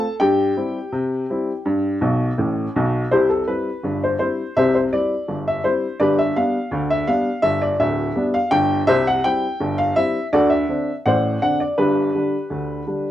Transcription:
Already playing: A4 A5
0.20 G2 G4 G5
0.57 G3 C4 E4
0.92 C3
1.30 G3 C4 E4
1.66 G2
2.01 B1 B2
2.38 A1 A2
2.76 B1 B2
3.11 C2 C3 E4 G4 C5
3.30 A4
3.48 G3 C4 E4 B4
3.83 G1 G2
4.04 C5
4.19 G3 C4 E4 C5
4.56 C2 C3 G4 C5 E5
4.75 C5
4.93 G3 C4 E4 D5
5.28 G1 G2
5.48 E5
5.64 G3 C4 E4 C5
6.00 G1 G2 G4 B4 D5
6.19 E5
6.36 G3 B3 D4 F5
6.71 D2 D3
6.90 E5
7.07 G3 B3 D4 F5
7.42 G1 G2 E5
7.62 D5
7.80 D1 D2 E5
8.16 G3 B3 D4
8.34 F5
8.51 G1 G2 G5
8.87 C2 C3 G4 C5 E5
9.07 F#5
9.24 G3 C4 E4 G5
9.60 G1 G2
9.78 F5
9.96 G3 C4 E4 E5
10.33 D2 D3 F#4 A4 D5
10.50 E5
10.69 D3 C4 D4
11.06 A1 A2 C5 D5 F#5
11.42 D3 C4 D4 F#5
11.60 D5
11.78 G1 G2 D4 G4 B4
12.15 D3 G3 D4
12.50 D2 D3
12.87 D3 G3 D4

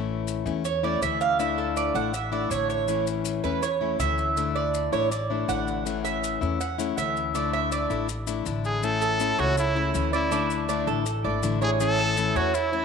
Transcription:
Already playing: A1 E3 A3 C#4 E4
0.28 maracas
0.46 E2 A3 C#4 E4, maracas
0.65 C#5, muted steel-string acoustic guitar stroke, maracas
0.83 A3 C#4 E4 D5
1.02 D2 E3 A3 C#4 E4 E5, maracas
1.21 F5, maracas
1.39 D3 A3 D4 E4 E5, maracas
1.58 A4
1.77 D5, maracas
1.94 A1 A3 D4 E4 F#5, maracas
2.13 E5, muted steel-string acoustic guitar stroke, maracas
2.32 A3 D4 E4 D5
2.50 A1 D3 A3 D4 E4 C#5, maracas
2.70 C#5, maracas
2.88 E3 A3 C#4 E4, maracas
3.07 maracas
3.25 maracas
3.44 E2 A3 C#4 E4 B4, maracas
3.63 C#5, muted steel-string acoustic guitar stroke, maracas
3.81 A3 C#4 E4
3.99 D2 E3 A3 C#4 E4 E5, maracas
4.18 maracas
4.36 D3 A3 D4 E4, maracas
4.56 D5
4.74 maracas
4.92 A1 A3 D4 E4 C#5, maracas
5.11 D5, muted steel-string acoustic guitar stroke, maracas
5.30 A3 D4 E4
5.48 A1 D3 A3 D4 E4 F#5, maracas
5.68 maracas
5.85 E3 A3 C#4 E4, maracas
6.05 E5, maracas
6.24 maracas
6.41 E2 A3 C#4 E4, maracas
6.60 F#5, muted steel-string acoustic guitar stroke, maracas
6.78 A3 C#4 E4, maracas
6.97 D2 E3 A3 C#4 E4 E5, maracas
7.17 maracas
7.34 D3 A3 D4 E4 D5, maracas
7.53 E5
7.72 D5, maracas
7.90 A1 A3 D4 E4, maracas
8.09 muted steel-string acoustic guitar stroke, maracas
8.27 A3 D4 E4, maracas
8.46 A1 D3 A3 D4 E4, maracas
8.64 G#4, maracas
8.83 E3 A3 C#4 E4 A4, maracas
9.02 A4, maracas
9.20 E3 A3 C#4 E4, maracas
9.38 C#2 F#4 C#5, maracas
9.57 E4, muted steel-string acoustic guitar stroke, maracas
9.75 A3 C#4 E4
9.94 D2 E3 A3 C#4 E4, maracas
10.12 A3 C#4 E4 D5, maracas
10.31 D3 A3 D4 E4, maracas
10.50 maracas
10.68 D3 A3 D4 E4 D5, maracas
10.87 A1 A4, maracas
11.06 muted steel-string acoustic guitar stroke, maracas
11.24 G#1 A3 D4 E4 D5
11.43 A1 D3 A3 D4 E4, maracas
11.61 A3 D4 E4 G#4 C#5, maracas
11.80 E3 A3 C#4 E4 A4, maracas
11.99 A4
12.17 E3 A3 C#4 E4, maracas
12.35 E2 F#4 C#5, maracas
12.54 E4, maracas
12.73 A3 C#4 E4

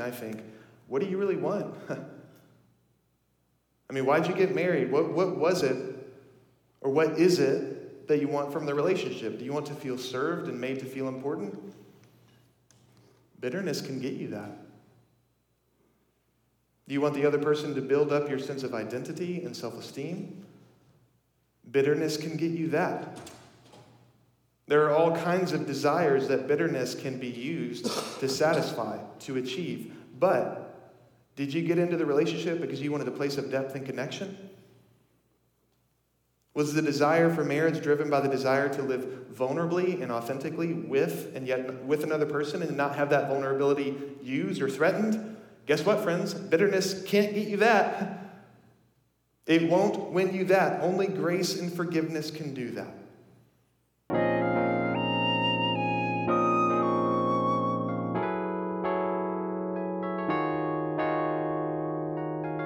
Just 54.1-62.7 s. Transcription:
54.13 A#2 F3 C4 C#4 D#4 G#4 D#5
54.41 F5
54.55 A#2 F3 C4 C#4 D#4 A#4
54.94 A#5
55.75 G#5
56.27 A#2 F3 C4 C#4 D#4 A#4 D#6
56.69 A#2 F3 C4 C#4 D#4 G#4
56.82 C#6
57.89 F5
58.14 F#3 E4 G#4 A4 A#4 G#5
58.23 B4
58.84 F#3 E4 G#4 A4 C#5
59.76 E5 G#5
60.03 C#5 E5
60.18 A4 C#5
60.28 D#3 D#4 F4 F#4 G#4 C#5
60.98 D#3 D#4 F4 F#4 G#4 C#5
62.17 F#5 A#5
62.44 F5 G#5
62.59 C#5 F5

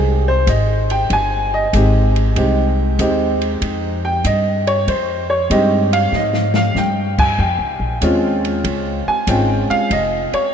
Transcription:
Already playing: C2 G#3 C4 G#4
0.28 C5
0.47 G#1 D#5, kick, hi-hat pedal, ride
0.90 G5, ride
1.10 G1 G#5, kick, ride
1.54 D#5
1.73 G#1 G#3 C4 D#4 G4, kick, hi-hat pedal, ride
2.16 ride
2.36 C2 G#3 C4 D#4 G4, kick, ride
2.99 D#2 G#3 C4 D#4 G4, kick, hi-hat pedal, ride
3.41 ride
3.61 F2, kick, ride
4.05 G5
4.24 G2 D#5, kick, hi-hat pedal, ride
4.67 C#5, ride
4.87 F2 C5, kick, ride
5.30 C#5
5.50 G2 G#3 C4 D#4 G4 D#5, kick, hi-hat pedal, ride
5.93 F5, ride
6.12 G#2 D#5, snare
6.33 snare
6.54 F5, snare
6.75 G2 G5, snare, hi-hat pedal
7.18 G#5, kick, crash
7.38 F2 G5, kick
7.58 C#2
7.79 A#1
8.01 D#2 G#3 C4 C#4 F4, kick, hi-hat pedal, ride
8.45 ride
8.64 C#2, kick, ride
9.07 G#5, muted upright bass stroke
9.27 G#1 G#3 C4 C#4 F4 G5, kick, hi-hat pedal, ride
9.70 F5, muted upright bass stroke, ride
9.90 F1 D#5, kick, ride
10.32 C#5, muted upright bass stroke, ride

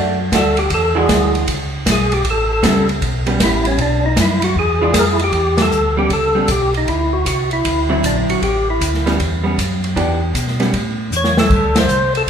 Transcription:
Already playing: F#2 A3 D4 F#4
0.32 D2 A3 D4 F#4 A4, kick, snare, hi-hat pedal, ride
0.57 G4, ride
0.70 E2 A4, kick, ride
0.95 E3 G#3 D4 F#4 G#4
1.09 D2, kick, snare, hi-hat pedal, ride
1.35 ride
1.47 C#2, kick, ride
1.86 B1, kick, snare, hi-hat pedal, ride
1.91 G#4
2.12 G4, ride
2.24 A1, kick, ride
2.30 A4
2.53 A4
2.63 C#2 G3 B3 C#4, kick, snare, hi-hat pedal, ride
2.89 ride
3.01 B1, kick, ride
3.26 G3 B3 C#4, ride
3.40 A1 E4, kick, snare, hi-hat pedal, ride
3.65 C#4, ride
3.78 B1 D4, kick, ride
4.06 D#4
4.16 F#2, kick, snare, hi-hat pedal, ride
4.21 E4
4.42 F#4, ride
4.55 E2, kick
4.59 G#4
4.82 E3 G#3 D4 F4
4.93 F2, kick, snare, hi-hat pedal, ride
4.99 A#4
5.13 E4
5.19 ride
5.24 G4
5.32 E2, kick, ride
5.58 snare, ride
5.62 A4
5.72 D2, hi-hat pedal
5.97 G3 B3 C#4 G4
6.09 C#2 A4, kick, ride
6.35 G3 B3 C#4
6.48 B1 G4, kick, hi-hat pedal, ride
6.74 D#4, ride
6.86 D2 E4, kick, ride
7.13 F#4
7.25 C2 F#4, kick, hi-hat pedal, ride
7.51 E4, ride
7.65 D2, kick, ride
7.89 D3 F#3 C4 E4
8.03 A#1 D4, kick, hi-hat pedal, ride
8.29 A#1 F#4, ride
8.42 A1 G4, kick, ride
8.70 E4
8.81 D2, kick, hi-hat pedal, ride
8.94 snare
9.06 G3 B3 C#4, snare, ride
9.19 E2, kick, ride
9.44 G3 B3 C#4
9.58 F#2, kick, hi-hat pedal, ride
9.84 ride
9.95 E2 E3 B3 D4 G4, kick, ride
10.34 B2, kick, hi-hat pedal, ride
10.47 snare
10.60 G3 B3 C#4, snare, ride
10.73 A2, kick, ride
11.10 E2, hi-hat pedal
11.16 C#5
11.24 snare
11.37 A4, snare
11.49 D2, kick, crash
11.75 C5, snare, ride
11.87 C2, hi-hat pedal
12.15 A4, ride

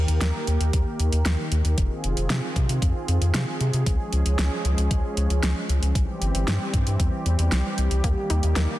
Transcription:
Already playing: D#3 A#3 G4 A#4
0.08 D#2, closed hi-hat
0.21 D#2, snare, closed hi-hat
0.47 D#2, closed hi-hat
0.60 D#2, closed hi-hat
0.73 D#2, kick, closed hi-hat
1.00 D#2, closed hi-hat
1.12 D#2, closed hi-hat
1.26 D#2, snare, closed hi-hat
1.52 D#2, closed hi-hat
1.65 D#2, closed hi-hat
1.77 F1 C4 F4 G#4, kick, closed hi-hat
2.04 F1, closed hi-hat
2.17 F1, closed hi-hat
2.30 C3, snare, closed hi-hat
2.56 C3, kick, closed hi-hat
2.69 C3, closed hi-hat
2.82 F2, kick, closed hi-hat
3.08 F2, closed hi-hat
3.21 F2, closed hi-hat
3.34 C3, snare, closed hi-hat
3.61 C3, closed hi-hat
3.73 C3, closed hi-hat
3.86 C#2 F3 G#3 C#4, kick, closed hi-hat
4.13 C#2, closed hi-hat
4.26 C#2, closed hi-hat
4.39 C#2, snare, closed hi-hat
4.65 C#2, closed hi-hat
4.78 C#2, closed hi-hat
4.91 C#2, kick, closed hi-hat
5.17 C#2, closed hi-hat
5.30 C#2, closed hi-hat
5.43 C#2, snare, closed hi-hat
5.69 C#2, closed hi-hat
5.82 C#2, closed hi-hat
5.95 C2 E3 G3 C4 G4, kick, closed hi-hat
6.21 G1, closed hi-hat
6.34 G1, closed hi-hat
6.48 G2, snare, closed hi-hat
6.74 G2, kick, closed hi-hat
6.87 G2, closed hi-hat
7.00 E2, kick, closed hi-hat
7.26 E2, closed hi-hat
7.39 E2, closed hi-hat
7.52 C2, snare, closed hi-hat
7.78 C2, closed hi-hat
7.91 C2, closed hi-hat
8.04 D#2 D#3 A#3, kick, closed hi-hat
8.30 D#2 D#4, closed hi-hat
8.43 D#2, closed hi-hat
8.56 D#2 D#3, snare, closed hi-hat

